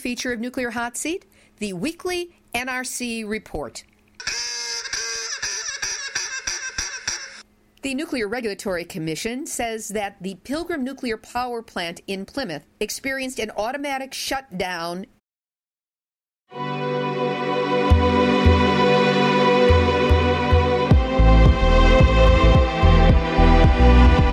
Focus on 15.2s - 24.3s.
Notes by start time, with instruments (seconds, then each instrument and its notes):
16.54 string section D3 G3 B3 F#4 B4
17.90 udu
18.45 udu
19.69 udu
20.09 udu
20.51 udu
20.90 string section E3 A3 C4 G4 C5, kick
21.18 analog synth bass A1
21.45 kick
21.60 analog synth bass E1
22.00 analog synth bass A1, kick
22.27 udu
22.42 analog synth bass A1
22.55 kick
22.82 analog synth bass E1, udu
23.09 string section B3 D4 B4, kick
23.37 analog synth bass E1
23.64 kick
23.78 analog synth bass B1
24.05 udu
24.18 analog synth bass E1, kick